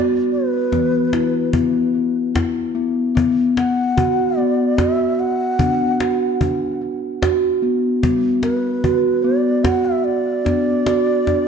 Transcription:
Already playing: steel tongue drum G3 F#4
0.32 bansuri B4
0.72 steel tongue drum E3 B3, cajon bass, cajon slap
1.13 steel tongue drum E4, cajon slap
1.53 steel tongue drum B3, cajon bass
2.35 steel tongue drum E4, cajon bass, cajon slap
2.75 steel tongue drum B3
3.15 steel tongue drum B3, cajon bass
3.57 bansuri F#5, cajon slap
3.97 steel tongue drum F#4, cajon bass
4.38 steel tongue drum B3, bansuri D5, cajon slap
4.78 steel tongue drum F#4, bansuri E5, cajon bass, cajon slap
5.20 bansuri F#5
5.59 steel tongue drum B3 D4, cajon bass
6.00 steel tongue drum F#4, cajon slap
6.41 steel tongue drum D4, cajon bass
6.82 cajon slap
7.22 steel tongue drum F#4, cajon bass, cajon slap
7.62 steel tongue drum B3
8.03 steel tongue drum G3 B3, cajon bass
8.43 bansuri B4, cajon slap
8.84 steel tongue drum F#4, cajon bass
9.23 steel tongue drum B3, bansuri D5, cajon slap
9.64 steel tongue drum F#4, bansuri F#5, cajon bass, cajon slap
9.85 bansuri E5
10.04 bansuri D5
10.45 steel tongue drum B3 D4, cajon bass, cajon slap
10.68 cajon slap
10.86 steel tongue drum F#4, cajon slap
11.27 steel tongue drum D4, cajon bass, cajon slap

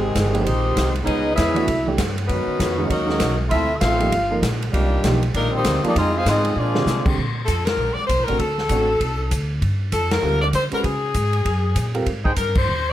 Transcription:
Already playing: upright bass G#1, trombone section C3 D#3 G#3, saxophone section D#3 C4 G4 G#4
0.15 upright bass G1, kick, snare, hi-hat pedal, ride
0.33 grand piano F3 A#3 D#4 G4, ride
0.41 upright bass A#1, trombone section D#3 C4 G4, saxophone section G#3 D#4 G4 C5
0.46 kick, ride
0.77 upright bass C2, kick, snare, hi-hat pedal, ride
0.95 ride
1.03 upright bass C#2, trombone section G#3 B3 D#4, saxophone section C#4 G#4 B4 D#5
1.07 kick, ride
1.35 upright bass E2, trombone section G#3 B3 E4, saxophone section C#4 G#4 B4 E5, kick, snare, hi-hat pedal, ride
1.54 grand piano E3 A3 D4 F#4, ride
1.67 upright bass C2, kick, ride
1.86 grand piano E3 A3 D4 G4
1.98 upright bass G2, kick, snare, hi-hat pedal, ride
2.18 ride
2.27 upright bass F#2, trombone section D#3 B3, saxophone section C#4 D#4 F#4 B4, kick, ride
2.31 trombone section F#4
2.47 muted upright bass stroke
2.59 upright bass F2, kick, snare, hi-hat pedal, ride
2.78 grand piano D#3 G#3 C#4 F#4
2.87 upright bass D#2, trombone section F#3 A#3 D#4, saxophone section C#4 F#4 A#4 D#5, kick, ride
3.07 grand piano D#3 G#3 C#4 D#4, snare
3.20 upright bass B1, kick, snare, hi-hat pedal, ride
3.48 upright bass D2, trombone section A3 C4 E4, saxophone section C4 F4 A4 E5, kick, ride
3.77 saxophone section C4 A4 E5 F5
3.81 upright bass A1, trombone section A3 C4 F4, kick, snare, hi-hat pedal, ride
4.00 grand piano F3 A#3 D#4 G4, ride
4.12 upright bass G1, kick, ride
4.30 grand piano F3 A#3 D#4 A#4
4.42 upright bass A#1, kick, snare, hi-hat pedal, ride
4.62 ride
4.73 upright bass C2, trombone section A#2 D#3 G3, saxophone section D#3 A#3 D4 G4, kick, ride
5.03 upright bass B1, grand piano F3 A#3 D#4 G4, kick, snare, hi-hat pedal, ride
5.23 ride
5.34 upright bass A#1, trombone section D#3 G3 A#3, saxophone section G3 D4 D#4 A#4, kick, ride
5.51 trombone section D#3 G3 C4
5.56 saxophone section A#3 D#4 G4 C5
5.64 upright bass D2, kick, snare, hi-hat pedal, ride
5.83 grand piano F3 A#3 D#4 F4, trombone section G3 A#3 D4, muted upright bass stroke, ride
5.87 saxophone section A#3 D#4 G4 D5
5.96 upright bass F2, trombone section G#3 C4 D#4, saxophone section C4 F4 G#4 D#5, kick, ride
6.15 trombone section G#3 C4 F4, saxophone section D#4 G#4 C5 F5
6.25 upright bass G#2, trombone section G#3 C4 D#4, saxophone section C4 F4 G#4 D#5, kick, snare, hi-hat pedal, ride
6.45 ride
6.56 upright bass A#2, trombone section F3 G#3 D4, saxophone section A#3 F4 G#4 D5
6.74 grand piano D3 G3 C4 F4, snare
6.85 upright bass C3, snare, hi-hat pedal
7.05 grand piano D3 G3 C4 G4, kick, crash
7.17 upright bass A#2, kick
7.46 upright bass F2, saxophone section A4, kick, hi-hat pedal, ride
7.65 saxophone section A#4, snare, ride
7.77 upright bass A#1
7.94 saxophone section D5, muted upright bass stroke
8.07 upright bass C2, saxophone section C5, kick, hi-hat pedal, ride
8.18 upright bass A#1
8.25 grand piano A3 C4 D4, saxophone section A#4, ride
8.29 upright bass A1, grand piano F#4
8.38 upright bass D2, saxophone section A4, kick, ride
8.58 snare
8.69 upright bass A1, grand piano A3 C4 D4 F#4, kick, hi-hat pedal, ride
9.01 upright bass C2, kick, ride
9.31 upright bass D2, kick, hi-hat pedal, ride
9.61 upright bass G2, kick, ride
9.92 upright bass F2, saxophone section A4, kick, hi-hat pedal, ride
10.11 saxophone section A#4, snare, ride
10.22 upright bass D2, grand piano G3 C4 F4 A#4
10.42 saxophone section D5
10.53 upright bass D3, saxophone section C5, kick, hi-hat pedal, ride
10.71 grand piano G#3 C#4 F#4 B4, saxophone section A#4, muted upright bass stroke, ride
10.83 upright bass C#3, saxophone section G#4, kick, ride
11.14 upright bass G#2, kick, hi-hat pedal, ride
11.33 ride
11.45 upright bass F#2, kick, ride
11.75 upright bass A#2, kick, hi-hat pedal, ride
11.94 grand piano G3 C4 F4 A#4, ride
12.06 upright bass G#2, kick, ride
12.24 trumpet section D#4 G#4 C5 G5, kick
12.36 upright bass G2, saxophone section A#4, kick, hi-hat pedal, ride
12.55 saxophone section C5, kick, crash
12.68 upright bass D#2

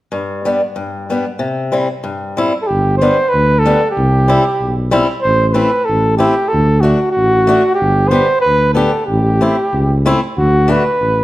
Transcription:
0.12 steel-string acoustic guitar G2
0.45 steel-string acoustic guitar G3 B3 D4
0.76 steel-string acoustic guitar G2
1.10 steel-string acoustic guitar G3 B3 D4
1.39 steel-string acoustic guitar C3
1.72 steel-string acoustic guitar G3 C4 E4
2.04 steel-string acoustic guitar G2
2.37 steel-string acoustic guitar G3 C4 E4
2.62 flugelhorn A4
2.67 tuba G1, flugelhorn G4
2.98 steel-string acoustic guitar G3, flugelhorn C5
3.02 steel-string acoustic guitar B3 D4
3.29 flugelhorn B4
3.33 tuba D2
3.59 flugelhorn A4
3.65 steel-string acoustic guitar G3 B3 D4
3.91 flugelhorn G4
3.97 tuba C2
4.28 steel-string acoustic guitar G3 C4 E4
4.61 tuba B1
4.91 steel-string acoustic guitar G3 C4 E4
5.22 tuba A1, flugelhorn C5
5.49 flugelhorn C5
5.53 steel-string acoustic guitar A3 C4 E4, flugelhorn B4
5.85 flugelhorn A4
5.89 tuba A1
6.17 steel-string acoustic guitar A3 C4 E4, flugelhorn G4
6.48 flugelhorn A4
6.53 tuba D2
6.81 steel-string acoustic guitar A3 D4 F#4, flugelhorn F#4
7.11 flugelhorn F#4
7.17 tuba A1
7.47 steel-string acoustic guitar A3 D4 F#4
7.75 flugelhorn G4
7.81 tuba G1
8.08 steel-string acoustic guitar B3, flugelhorn C5
8.13 steel-string acoustic guitar D4 G4
8.41 flugelhorn B4
8.46 tuba D2
8.74 steel-string acoustic guitar B3 D4 G4, flugelhorn A4
9.06 tuba A1, flugelhorn G4
9.41 steel-string acoustic guitar A3 C4 E4
9.73 tuba C#2
10.06 steel-string acoustic guitar A3 C4 E4
10.37 tuba D2, flugelhorn F#4
10.68 steel-string acoustic guitar A3 D4 F#4, flugelhorn B4
11.01 tuba A1

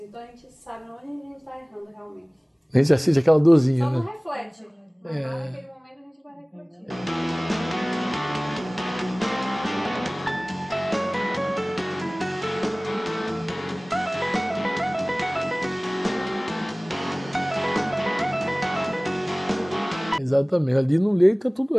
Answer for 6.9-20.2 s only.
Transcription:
Already playing: picked electric bass B1, overdriven electric guitar B2 F#3
7.07 picked electric bass E2, overdriven electric guitar E3 B3 E4, kick, ride
7.29 ride
7.50 snare, ride
7.71 picked electric bass B1, overdriven electric guitar B2 F#3 B3, kick, ride
7.93 ride
8.14 picked electric bass D2, overdriven electric guitar D3 A3 D4, kick, ride
8.35 kick, ride
8.56 picked electric bass B1, overdriven electric guitar B2 F#3, kick, ride
8.78 picked electric bass B1, overdriven electric guitar B2 F#3 B3, kick, ride
8.99 picked electric bass B1, overdriven electric guitar B2 F#3, kick, ride
9.21 picked electric bass C2, overdriven electric guitar C3 G3 C4, snare, ride
9.42 ride
9.63 picked electric bass G2, overdriven electric guitar G3 D4 G4, snare
9.74 high tom
9.85 picked electric bass B1, overdriven electric guitar B2 F#3 B3, mid tom
9.96 floor tom
10.06 picked electric bass F#1, overdriven electric guitar F#2 C#3 F#3, kick, ride
10.18 snare
10.27 overdriven electric guitar F#2 C#3, lead electric guitar A5, ride
10.48 picked electric bass F#1, overdriven electric guitar F#2 C#3, ride
10.70 picked electric bass F#1, overdriven electric guitar F#2 C#3 F#3, lead electric guitar E5, ride
10.92 picked electric bass F#1, overdriven electric guitar F#2 C#3, lead electric guitar C#5, snare, ride
11.13 overdriven electric guitar F#2 C#3 F#3, lead electric guitar B4, ride
11.35 picked electric bass F#1, overdriven electric guitar F#2 C#3, lead electric guitar C#5, kick, ride
11.56 picked electric bass F#1, overdriven electric guitar F#2 C#3, lead electric guitar A4, ride
11.77 picked electric bass F#1, overdriven electric guitar F#2 C#3 F#3, lead electric guitar F#4, kick, ride
11.89 snare
11.99 overdriven electric guitar F#2 C#3, lead electric guitar E4, ride
12.20 picked electric bass F#1, overdriven electric guitar F#2 C#3, lead electric guitar F#4, ride
12.42 picked electric bass F#1, overdriven electric guitar F#2 C#3 F#3, lead electric guitar A4, ride
12.63 picked electric bass F#1, overdriven electric guitar F#2 C#3, snare, ride
12.85 overdriven electric guitar F#2 C#3 F#3, ride
13.06 picked electric bass A1, overdriven electric guitar A2 E3 A3, kick, ride
13.27 picked electric bass F1, overdriven electric guitar A2 E3, ride
13.48 picked electric bass F#1, overdriven electric guitar F#2 C#3 F#3, kick, ride
13.69 overdriven electric guitar F#2 C#3, ride
13.90 picked electric bass F#1, overdriven electric guitar F#2 C#3, lead electric guitar F#5, ride
14.07 lead electric guitar E5
14.12 picked electric bass F#1, overdriven electric guitar F#2 C#3 F#3, ride
14.22 lead electric guitar B4
14.34 picked electric bass F#1, overdriven electric guitar F#2 C#3, lead electric guitar F#5, snare, ride
14.50 lead electric guitar E5
14.55 overdriven electric guitar F#2 C#3 F#3, ride
14.65 lead electric guitar B4
14.77 picked electric bass F#1, overdriven electric guitar F#2 C#3, lead electric guitar F#5, kick, ride
14.95 lead electric guitar E5
14.99 picked electric bass F#1, overdriven electric guitar F#2 C#3, ride
15.09 lead electric guitar B4
15.19 picked electric bass F#1, overdriven electric guitar F#2 C#3 F#3, lead electric guitar F#5, kick, ride
15.36 lead electric guitar E5
15.41 overdriven electric guitar F#2 C#3, ride
15.51 lead electric guitar B4
15.62 picked electric bass F#1, overdriven electric guitar F#2 C#3, lead electric guitar F#4, ride
15.83 picked electric bass B1, overdriven electric guitar F#2 C#3 F#3, ride
16.04 picked electric bass C2, overdriven electric guitar C3 G3 C4, snare, ride
16.26 overdriven electric guitar C3 G3 C4, ride
16.47 picked electric bass A1, overdriven electric guitar A2 E3 A3, kick, ride
16.69 picked electric bass A1, overdriven electric guitar A2 E3, ride
16.90 picked electric bass F#1, overdriven electric guitar F#2 C#3 F#3, kick, crash
17.12 overdriven electric guitar F#2 C#3, ride
17.33 picked electric bass F#1, overdriven electric guitar F#2 C#3, lead electric guitar F#5, ride
17.51 lead electric guitar E5, ride
17.55 picked electric bass F#1, overdriven electric guitar F#2 C#3 F#3
17.64 lead electric guitar B4
17.76 picked electric bass F#1, overdriven electric guitar F#2 C#3, lead electric guitar F#5, snare, ride
17.93 lead electric guitar E5
17.97 overdriven electric guitar F#2 C#3 F#3, ride
18.06 lead electric guitar B4
18.18 picked electric bass F#1, overdriven electric guitar F#2 C#3, lead electric guitar F#5, kick, ride
18.33 lead electric guitar E5
18.41 picked electric bass F#1, overdriven electric guitar F#2 C#3, ride
18.48 lead electric guitar B4
18.62 picked electric bass F#1, overdriven electric guitar F#2 C#3 F#3, lead electric guitar F#5, kick, ride
18.73 lead electric guitar E5, snare
18.84 overdriven electric guitar F#2 C#3, ride
18.93 lead electric guitar B4
19.05 picked electric bass F#1, overdriven electric guitar F#2 C#3, lead electric guitar F#4, ride
19.27 picked electric bass F#1, overdriven electric guitar F#2 C#3 F#3, ride
19.48 picked electric bass F#1, overdriven electric guitar F#2 C#3, snare, ride
19.71 overdriven electric guitar F#2 C#3 F#3, ride
19.91 picked electric bass A1, overdriven electric guitar A2 E3 A3, kick, ride
20.12 picked electric bass G#1, overdriven electric guitar A2, lead electric guitar B5, ride

